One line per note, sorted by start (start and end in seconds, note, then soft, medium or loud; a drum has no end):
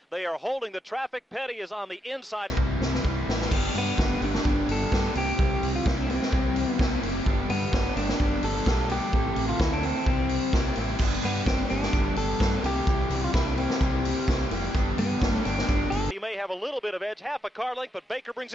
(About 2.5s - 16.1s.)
2.56 2.76 C2 medium
2.56 3.04 C3 loud
2.56 3.01 E3 medium
2.56 2.82 G3 loud
2.56 2.80 C4 loud
2.56 2.78 E4 medium
2.56 kick loud
2.56 mid tom medium
2.79 2.99 C2 medium
2.79 3.03 G3 medium
2.79 3.04 C4 medium
2.79 3.05 E4 medium
2.79 snare medium
2.95 snare medium
3.03 3.23 C2 medium
3.03 3.49 E3 medium
3.03 3.50 G3 medium
3.03 3.51 C4 medium
3.03 3.51 E4 medium
3.03 kick loud
3.28 3.46 A1 medium
3.28 snare loud
3.41 snare medium
3.51 3.67 G1 medium
3.51 3.96 G2 loud
3.51 3.96 D3 loud
3.51 3.98 G3 medium
3.51 3.98 B3 loud
3.51 3.98 D4 loud
3.51 4.00 G4 loud
3.51 kick loud
3.51 crash loud
3.75 3.90 G2 medium
3.75 4.20 B3 loud
3.75 open hi-hat medium
3.97 4.14 G1 medium
3.97 4.19 G2 medium
3.97 4.20 D3 medium
3.97 4.22 G3 medium
3.97 4.22 B3 medium
3.97 4.22 D4 medium
3.97 4.23 G4 medium
3.97 kick loud
3.97 snare loud
4.20 4.37 G1 loud
4.20 4.44 G2 medium
4.20 4.44 D3 medium
4.20 4.46 G3 loud
4.20 4.46 B3 medium
4.20 4.46 D4 medium
4.20 4.71 D4 medium
4.20 4.47 G4 loud
4.20 open hi-hat medium
4.34 snare medium
4.45 4.61 G1 medium
4.45 4.90 G2 loud
4.45 4.91 D3 medium
4.45 4.92 G3 loud
4.45 4.92 B3 loud
4.45 4.93 D4 loud
4.45 4.94 G4 loud
4.45 kick loud
4.69 4.84 G1 loud
4.69 5.17 A4 loud
4.69 open hi-hat medium
4.91 5.14 G2 medium
4.91 5.08 G2 medium
4.91 5.14 D3 medium
4.91 5.15 G3 medium
4.91 5.15 B3 medium
4.91 5.15 D4 medium
4.91 5.17 G4 medium
4.91 kick loud
4.91 snare loud
5.15 5.31 C2 loud
5.15 5.38 C3 medium
5.15 5.40 G3 medium
5.15 5.39 C4 loud
5.15 5.40 E4 loud
5.15 5.75 G4 loud
5.15 5.41 G4 loud
5.15 open hi-hat medium
5.39 5.55 C2 loud
5.39 5.85 C3 loud
5.39 5.87 G3 loud
5.39 5.86 C4 loud
5.39 5.87 E4 loud
5.39 5.88 G4 loud
5.39 kick loud
5.62 5.78 C2 loud
5.62 open hi-hat medium
5.76 5.87 F4 medium
5.86 6.17 C2 medium
5.86 6.08 C3 medium
5.86 6.09 G3 medium
5.86 6.09 C4 medium
5.86 5.98 E4 loud
5.86 6.10 E4 medium
5.86 6.11 G4 medium
5.86 kick loud
5.86 snare loud
5.98 6.09 D4 medium
6.09 6.31 C3 medium
6.09 6.31 G3 medium
6.09 6.70 C4 medium
6.09 6.32 C4 medium
6.09 6.32 E4 loud
6.09 6.33 G4 loud
6.09 open hi-hat medium
6.22 snare medium
6.32 6.64 C2 medium
6.32 6.77 C3 loud
6.32 6.78 G3 loud
6.32 6.79 C4 medium
6.32 6.79 E4 loud
6.32 6.80 G4 loud
6.32 kick loud
6.56 open hi-hat medium
6.70 6.99 B3 medium
6.78 6.95 C2 loud
6.78 7.01 C3 medium
6.78 7.02 G3 medium
6.78 7.03 C4 medium
6.78 7.03 E4 loud
6.78 7.03 G4 medium
6.78 kick loud
6.78 snare loud
7.02 7.19 F#1 medium
7.02 7.25 C3 medium
7.02 7.25 G3 medium
7.02 7.25 C4 medium
7.02 7.26 E4 loud
7.02 7.26 G4 medium
7.02 open hi-hat medium
7.26 7.42 G1 medium
7.26 7.71 G2 loud
7.26 7.72 D3 medium
7.26 7.73 G3 loud
7.26 7.73 B3 loud
7.26 7.74 D4 loud
7.26 7.74 G4 loud
7.26 kick loud
7.50 7.66 G2 loud
7.50 7.94 B3 loud
7.50 open hi-hat medium
7.73 7.89 G1 medium
7.73 7.95 G2 medium
7.73 7.95 D3 loud
7.73 7.96 G3 medium
7.73 7.96 B3 loud
7.73 7.97 D4 medium
7.73 7.97 G4 medium
7.73 kick loud
7.73 snare loud
7.96 8.12 G1 loud
7.96 8.19 G2 loud
7.96 8.19 D3 medium
7.96 8.20 G3 loud
7.96 8.20 B3 loud
7.96 8.45 D4 loud
7.96 8.21 D4 medium
7.96 8.22 G4 loud
7.96 open hi-hat medium
8.09 snare medium
8.20 8.36 G1 medium
8.20 8.65 G2 loud
8.20 8.66 D3 loud
8.20 8.67 G3 medium
8.20 8.68 B3 loud
8.20 8.68 D4 loud
8.20 8.69 G4 loud
8.20 kick loud
8.43 8.59 G1 medium
8.43 8.91 A4 loud
8.43 open hi-hat medium
8.66 8.98 B1 medium
8.66 8.88 G2 medium
8.66 8.89 D3 medium
8.66 8.90 G3 medium
8.66 8.91 B3 medium
8.66 8.91 D4 medium
8.66 8.92 G4 medium
8.66 kick loud
8.66 snare loud
8.89 9.12 G2 medium
8.89 9.12 D3 medium
8.89 9.13 G3 medium
8.89 9.13 B3 medium
8.89 9.13 D4 medium
8.89 9.49 G4 loud
8.89 9.14 G4 loud
8.89 open hi-hat medium
9.13 9.29 A1 loud
9.13 9.58 A2 loud
9.13 9.58 E3 loud
9.13 9.59 C4 loud
9.13 9.60 E4 loud
9.13 9.60 A4 loud
9.13 kick loud
9.36 9.52 A1 loud
9.36 open hi-hat medium
9.49 9.60 F4 medium
9.59 9.91 D2 medium
9.59 9.81 A2 medium
9.59 9.82 E3 loud
9.59 9.83 C4 loud
9.59 9.73 E4 loud
9.59 9.83 E4 loud
9.59 9.83 A4 medium
9.59 kick loud
9.59 snare loud
9.73 9.85 D4 medium
9.82 10.05 A2 medium
9.82 10.05 E3 medium
9.82 10.06 C4 medium
9.82 10.78 C4 medium
9.82 10.06 E4 medium
9.82 10.06 A4 loud
9.82 open hi-hat medium
10.06 10.38 C2 medium
10.06 10.52 C3 medium
10.06 10.53 G3 loud
10.06 10.53 C4 medium
10.06 10.54 E4 loud
10.06 10.55 G4 loud
10.06 kick loud
10.29 open hi-hat medium
10.53 10.69 C2 medium
10.53 10.76 C3 medium
10.53 10.77 G3 medium
10.53 10.77 C4 medium
10.53 10.78 E4 medium
10.53 10.79 G4 medium
10.53 kick loud
10.53 snare loud
10.75 10.93 A1 medium
10.75 10.99 C3 medium
10.75 11.01 G3 medium
10.75 11.00 C4 medium
10.75 11.00 E4 medium
10.75 11.03 G4 medium
10.75 open hi-hat medium
10.99 11.16 G1 medium
10.99 11.45 G2 medium
10.99 11.47 D3 loud
10.99 11.48 G3 loud
10.99 11.48 B3 loud
10.99 kick loud
10.99 crash loud
10.99 shaker medium
11.03 11.48 D4 loud
11.03 11.50 G4 loud
11.22 11.40 G2 medium
11.22 11.47 B3 medium
11.22 open hi-hat medium
11.22 shaker medium
11.46 11.63 G1 medium
11.46 11.69 G2 medium
11.46 11.70 D3 medium
11.46 11.71 G3 loud
11.46 11.71 B3 loud
11.46 11.70 C4 medium
11.46 11.72 D4 loud
11.46 11.73 G4 medium
11.46 kick loud
11.46 snare loud
11.46 shaker medium
11.69 11.87 G1 loud
11.69 11.92 G2 medium
11.69 11.93 D3 medium
11.69 11.94 G3 medium
11.69 11.94 B3 loud
11.69 12.14 D4 medium
11.69 11.95 D4 medium
11.69 11.96 G4 medium
11.69 open hi-hat medium
11.69 shaker medium
11.83 snare medium
11.93 12.09 G1 medium
11.93 12.39 G2 medium
11.93 12.40 D3 loud
11.93 12.42 G3 loud
11.93 12.41 B3 loud
11.93 12.42 D4 loud
11.93 12.43 G4 loud
11.93 kick loud
11.93 shaker loud
12.16 12.33 G1 loud
12.16 12.65 A4 loud
12.16 open hi-hat medium
12.16 shaker medium
12.40 12.56 G2 medium
12.40 12.63 G2 medium
12.40 12.63 D3 medium
12.40 12.64 G3 medium
12.40 12.64 B3 medium
12.40 12.64 D4 medium
12.40 12.65 G4 medium
12.40 kick loud
12.40 snare loud
12.40 shaker medium
12.63 12.80 C2 loud
12.63 12.86 C3 loud
12.63 12.87 E3 medium
12.63 12.88 G3 loud
12.63 12.88 E4 loud
12.63 13.24 G4 loud
12.63 12.89 G4 loud
12.63 open hi-hat medium
12.63 shaker medium
12.87 13.03 C2 loud
12.87 13.33 C3 loud
12.87 13.33 E3 loud
12.87 13.35 G3 medium
12.87 13.35 E4 loud
12.87 13.36 G4 loud
12.87 kick loud
12.87 shaker medium
13.10 13.26 C2 loud
13.10 open hi-hat medium
13.10 shaker medium
13.24 13.34 F4 medium
13.34 13.66 C2 medium
13.34 13.56 C3 loud
13.34 13.57 E3 medium
13.34 13.59 G3 medium
13.34 13.46 E4 loud
13.34 13.58 E4 medium
13.34 13.60 G4 loud
13.34 kick loud
13.34 snare loud
13.34 shaker medium
13.45 13.57 D4 medium
13.58 13.80 C3 medium
13.58 13.81 E3 medium
13.58 13.81 G3 medium
13.58 14.48 C4 medium
13.58 13.82 E4 medium
13.58 13.82 G4 loud
13.58 open hi-hat medium
13.70 snare medium
13.80 14.12 C2 loud
13.80 14.26 C3 loud
13.80 14.26 E3 loud
13.80 14.27 G3 loud
13.80 14.27 E4 loud
13.80 14.28 G4 loud
13.80 kick loud
13.80 shaker medium
14.05 open hi-hat medium
14.05 shaker medium
14.27 14.44 C2 medium
14.27 14.50 C3 medium
14.27 14.50 E3 medium
14.27 14.51 G3 medium
14.27 14.52 E4 loud
14.27 14.52 G4 medium
14.27 kick loud
14.27 snare loud
14.27 shaker medium
14.51 14.67 F1 medium
14.51 14.73 C3 medium
14.51 14.74 E3 medium
14.51 14.74 G3 medium
14.51 14.74 E4 medium
14.51 14.75 G4 loud
14.51 open hi-hat medium
14.51 shaker medium
14.74 14.91 G1 medium
14.74 15.20 G2 loud
14.74 15.21 D3 loud
14.74 15.21 G3 medium
14.74 15.22 B3 loud
14.74 15.22 D4 loud
14.74 15.23 G4 loud
14.74 kick loud
14.74 shaker medium
14.98 15.14 G2 loud
14.98 15.42 B3 loud
14.98 open hi-hat medium
14.98 shaker medium
15.21 15.37 G1 loud
15.21 15.44 G2 loud
15.21 15.44 D3 medium
15.21 15.45 G3 medium
15.21 15.45 B3 loud
15.21 15.46 D4 medium
15.21 15.46 G4 loud
15.21 kick loud
15.21 snare loud
15.21 shaker medium
15.44 15.61 G1 loud
15.44 15.66 G2 medium
15.44 15.67 D3 medium
15.44 15.68 G3 loud
15.44 15.68 B3 medium
15.44 15.88 D4 medium
15.44 15.69 D4 medium
15.44 15.69 G4 loud
15.44 open hi-hat medium
15.44 shaker medium
15.58 snare medium
15.68 15.84 G1 medium
15.68 16.11 G2 loud
15.68 16.11 D3 medium
15.68 16.11 G3 loud
15.68 16.11 B3 loud
15.68 16.11 D4 loud
15.68 16.11 G4 loud
15.68 kick loud
15.68 shaker medium
15.90 16.08 G1 medium
15.90 16.11 A4 loud
15.90 open hi-hat medium
15.90 shaker medium